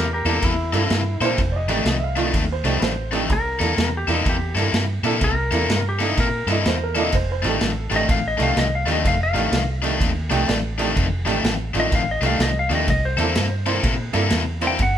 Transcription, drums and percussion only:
0.26 snare soft
0.26 ride medium
0.42 kick loud
0.42 snare soft
0.42 ride medium
0.73 snare soft
0.73 ride medium
0.90 snare loud
0.90 ride medium
1.21 snare soft
1.21 ride medium
1.38 kick loud
1.38 snare soft
1.38 ride medium
1.68 snare soft
1.68 ride medium
1.86 snare loud
1.86 ride medium
2.16 snare soft
2.16 ride medium
2.34 kick loud
2.34 snare soft
2.34 ride medium
2.65 snare soft
2.65 ride medium
2.82 snare loud
2.82 ride medium
3.13 snare soft
3.13 ride medium
3.30 kick loud
3.30 snare soft
3.30 ride medium
3.61 snare soft
3.61 ride medium
3.78 snare loud
3.78 ride medium
4.08 snare soft
4.08 ride medium
4.26 kick loud
4.26 snare soft
4.26 ride medium
4.57 snare soft
4.57 ride medium
4.74 snare loud
4.74 ride medium
5.04 snare soft
5.04 ride medium
5.21 kick loud
5.21 snare soft
5.21 ride medium
5.52 snare soft
5.52 ride medium
5.70 snare loud
5.70 ride medium
6.00 snare soft
6.00 ride medium
6.17 kick loud
6.17 snare soft
6.17 ride medium
6.48 snare soft
6.48 ride medium
6.65 snare loud
6.65 ride medium
6.95 snare soft
6.95 ride medium
7.12 kick medium
7.12 snare soft
7.12 ride medium
7.44 snare soft
7.44 ride medium
7.61 snare loud
7.61 ride medium
7.91 snare soft
7.91 ride medium
8.09 kick loud
8.09 snare soft
8.09 ride medium
8.40 snare soft
8.40 ride medium
8.57 snare medium
8.57 ride medium
8.88 snare soft
8.88 ride medium
9.05 kick loud
9.05 snare soft
9.05 ride medium
9.36 snare soft
9.36 ride medium
9.52 snare loud
9.52 ride medium
9.84 snare soft
9.84 ride medium
10.01 kick loud
10.01 snare soft
10.01 ride medium
10.31 snare soft
10.31 ride medium
10.49 snare loud
10.49 ride medium
10.79 snare soft
10.79 ride medium
10.96 kick loud
10.96 snare soft
10.96 ride medium
11.27 snare soft
11.27 ride medium
11.44 snare loud
11.44 ride medium
11.75 snare soft
11.75 ride medium
11.92 kick loud
11.92 snare soft
11.92 ride medium
12.23 snare soft
12.23 ride medium
12.40 snare loud
12.40 ride medium
12.71 snare soft
12.71 ride medium
12.88 kick loud
12.88 snare soft
12.88 ride medium
13.18 snare soft
13.18 ride medium
13.35 snare loud
13.35 ride medium
13.66 snare soft
13.66 ride medium
13.83 kick loud
13.83 snare soft
13.83 ride medium
14.13 snare soft
14.13 ride medium
14.30 snare loud
14.30 ride medium
14.61 snare soft
14.61 ride medium
14.79 kick loud
14.79 snare soft
14.79 ride medium

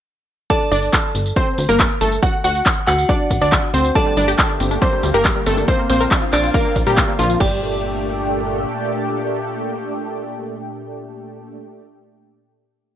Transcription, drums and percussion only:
0.50 kick loud
0.50 closed hi-hat loud
0.50 tambourine soft
0.61 closed hi-hat medium
0.72 open hi-hat loud
0.72 tambourine medium
0.83 closed hi-hat medium
0.83 tambourine soft
0.93 kick loud
0.93 clap loud
0.93 closed hi-hat loud
0.93 tambourine soft
1.04 closed hi-hat medium
1.15 open hi-hat loud
1.15 tambourine medium
1.26 closed hi-hat medium
1.26 tambourine soft
1.36 kick loud
1.36 closed hi-hat loud
1.36 tambourine soft
1.47 closed hi-hat medium
1.58 open hi-hat loud
1.58 tambourine medium
1.69 tambourine soft
1.80 kick loud
1.80 clap loud
1.80 closed hi-hat loud
1.80 tambourine soft
1.90 closed hi-hat medium
2.01 open hi-hat loud
2.01 tambourine medium
2.12 closed hi-hat medium
2.12 tambourine soft
2.23 kick loud
2.23 closed hi-hat medium
2.23 tambourine soft
2.33 closed hi-hat medium
2.44 open hi-hat loud
2.44 tambourine medium
2.55 closed hi-hat medium
2.55 tambourine soft
2.66 kick loud
2.66 clap loud
2.66 closed hi-hat loud
2.66 tambourine soft
2.77 closed hi-hat medium
2.87 clap medium
2.87 open hi-hat loud
2.87 tambourine medium
2.98 open hi-hat medium
2.98 tambourine soft
3.09 kick loud
3.09 closed hi-hat medium
3.09 tambourine soft
3.20 closed hi-hat medium
3.30 kick medium
3.30 open hi-hat loud
3.30 tambourine medium
3.41 tambourine soft
3.52 kick loud
3.52 clap loud
3.52 closed hi-hat medium
3.52 tambourine soft
3.63 closed hi-hat medium
3.74 open hi-hat loud
3.74 tambourine medium
3.85 closed hi-hat medium
3.85 tambourine soft
3.95 kick loud
3.95 closed hi-hat medium
3.95 tambourine soft
4.06 closed hi-hat medium
4.17 open hi-hat loud
4.17 tambourine medium
4.28 closed hi-hat medium
4.28 tambourine soft
4.39 kick loud
4.39 clap loud
4.39 closed hi-hat medium
4.39 tambourine soft
4.49 closed hi-hat medium
4.60 open hi-hat loud
4.60 tambourine medium
4.71 closed hi-hat soft
4.71 tambourine soft
4.82 kick loud
4.82 closed hi-hat medium
4.82 tambourine soft
4.93 closed hi-hat medium
5.03 open hi-hat loud
5.03 tambourine medium
5.14 closed hi-hat medium
5.14 tambourine soft
5.25 kick loud
5.25 clap loud
5.25 closed hi-hat medium
5.25 tambourine soft
5.36 closed hi-hat medium
5.46 open hi-hat loud
5.46 tambourine medium
5.57 closed hi-hat medium
5.57 tambourine soft
5.68 kick loud
5.68 closed hi-hat medium
5.68 tambourine soft
5.79 closed hi-hat medium
5.90 open hi-hat loud
5.90 tambourine medium
6.00 tambourine soft
6.11 kick loud
6.11 clap loud
6.11 closed hi-hat medium
6.11 tambourine soft
6.22 closed hi-hat medium
6.33 clap medium
6.33 open hi-hat loud
6.33 tambourine medium
6.43 open hi-hat medium
6.43 tambourine soft
6.54 kick loud
6.54 closed hi-hat medium
6.54 tambourine soft
6.65 closed hi-hat soft
6.76 kick medium
6.76 open hi-hat loud
6.76 tambourine medium
6.87 closed hi-hat medium
6.87 tambourine soft
6.97 kick loud
6.97 clap loud
6.97 closed hi-hat medium
6.97 tambourine soft
7.08 closed hi-hat soft
7.19 open hi-hat loud
7.19 tambourine medium
7.30 closed hi-hat medium
7.30 tambourine soft
7.41 kick loud
7.41 crash medium

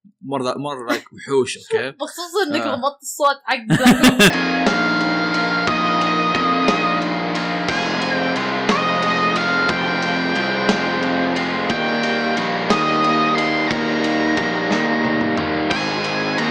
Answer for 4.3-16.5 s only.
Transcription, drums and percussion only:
4.33 ride medium
4.66 snare loud
4.66 ride loud
5.00 ride medium
5.34 ride medium
5.67 kick loud
5.67 ride loud
6.01 ride medium
6.35 kick medium
6.35 ride medium
6.68 snare loud
6.68 ride loud
7.02 ride medium
7.35 ride medium
7.68 kick loud
7.68 crash loud
8.02 ride medium
8.36 ride medium
8.69 snare loud
8.69 ride loud
9.02 ride loud
9.36 ride medium
9.69 kick loud
9.69 ride loud
10.02 ride medium
10.35 ride medium
10.69 snare loud
10.69 ride loud
11.03 ride medium
11.36 ride medium
11.69 kick loud
11.69 ride loud
12.03 ride medium
12.37 ride medium
12.70 snare loud
12.70 ride loud
13.04 ride medium
13.38 ride medium
13.71 kick loud
13.71 ride loud
14.04 ride medium
14.37 kick medium
14.37 ride medium
14.71 snare medium
15.05 high tom medium
15.21 mid tom medium
15.37 mid tom loud
15.71 kick loud
15.71 splash medium
15.71 crash loud
16.04 ride medium
16.38 ride loud

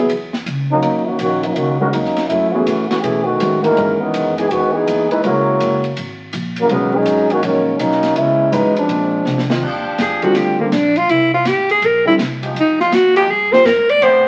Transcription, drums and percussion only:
0.10 ride medium
0.33 snare soft
0.46 hi-hat pedal medium
0.46 ride medium
0.82 ride medium
1.19 hi-hat pedal medium
1.19 ride medium
1.43 ride soft
1.56 ride medium
1.93 hi-hat pedal medium
1.93 ride medium
2.05 snare soft
2.16 snare soft
2.16 ride soft
2.30 ride medium
2.67 hi-hat pedal medium
2.67 ride medium
2.91 snare medium
2.91 ride soft
3.04 ride medium
3.40 hi-hat pedal soft
3.40 ride medium
3.64 ride medium
3.77 ride medium
4.14 hi-hat pedal medium
4.14 ride medium
4.38 ride soft
4.51 ride medium
4.87 hi-hat pedal soft
4.87 ride medium
5.11 kick medium
5.11 ride medium
5.24 ride medium
5.60 hi-hat pedal medium
5.60 ride medium
5.84 ride soft
5.97 ride medium
6.33 hi-hat pedal medium
6.33 ride medium
6.56 ride medium
6.69 ride medium
7.06 hi-hat pedal medium
7.06 ride medium
7.30 ride soft
7.43 ride medium
7.79 hi-hat pedal medium
7.79 ride medium
7.91 snare soft
8.03 snare soft
8.03 ride medium
8.16 ride medium
8.52 hi-hat pedal medium
8.52 ride medium
8.76 ride medium
8.89 ride medium
9.26 snare soft
9.26 hi-hat pedal medium
9.38 snare medium
9.50 snare medium
9.62 kick medium
9.62 crash medium
9.98 snare medium
9.98 hi-hat pedal soft
9.98 ride medium
10.22 ride soft
10.35 snare soft
10.35 ride medium
10.59 kick medium
10.72 snare medium
10.72 hi-hat pedal soft
10.72 ride medium
10.96 ride soft
11.09 ride medium
11.45 snare medium
11.45 hi-hat pedal medium
11.45 ride medium
11.69 ride soft
11.82 ride medium
12.19 snare medium
12.19 hi-hat pedal medium
12.19 ride medium
12.43 ride soft
12.56 ride medium
12.80 snare soft
12.92 snare medium
12.92 hi-hat pedal medium
12.92 ride medium
13.16 ride medium
13.53 snare soft
13.66 snare medium
13.66 hi-hat pedal medium
13.66 ride medium
13.89 ride soft
14.02 ride medium

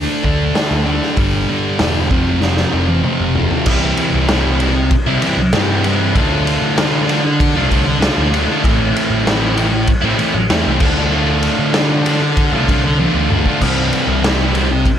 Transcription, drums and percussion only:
0.24 kick medium
0.55 snare loud
0.55 open hi-hat medium
1.02 snare soft
1.17 kick loud
1.17 open hi-hat medium
1.79 snare loud
1.79 open hi-hat medium
2.11 kick loud
2.42 snare medium
2.57 snare medium
2.89 high tom medium
3.04 mid tom medium
3.35 floor tom medium
3.51 floor tom medium
3.66 kick loud
3.66 crash loud
3.97 ride medium
4.28 snare loud
4.28 ride loud
4.60 ride medium
4.91 kick loud
4.91 ride medium
5.22 ride medium
5.53 snare loud
5.53 ride loud
5.84 ride medium
6.15 kick loud
6.15 ride loud
6.47 ride medium
6.78 snare loud
6.78 ride loud
7.09 ride medium
7.40 kick loud
7.40 ride loud
7.71 kick medium
7.71 ride medium
8.02 snare loud
8.02 ride loud
8.34 ride medium
8.64 kick loud
8.64 ride loud
8.96 ride medium
9.27 snare loud
9.27 ride loud
9.57 ride medium
9.87 kick loud
9.87 ride loud
10.19 ride medium
10.50 snare loud
10.50 ride loud
10.80 kick loud
10.80 crash medium
11.43 ride medium
11.74 snare loud
11.74 ride loud
12.06 ride medium
12.37 kick loud
12.37 ride loud
12.68 kick medium
12.68 ride medium
13.00 high tom medium
13.30 mid tom medium
13.46 kick medium
13.61 kick loud
13.61 crash medium
13.93 ride medium
14.24 snare loud
14.24 ride loud
14.55 ride medium
14.86 kick loud
14.86 ride loud

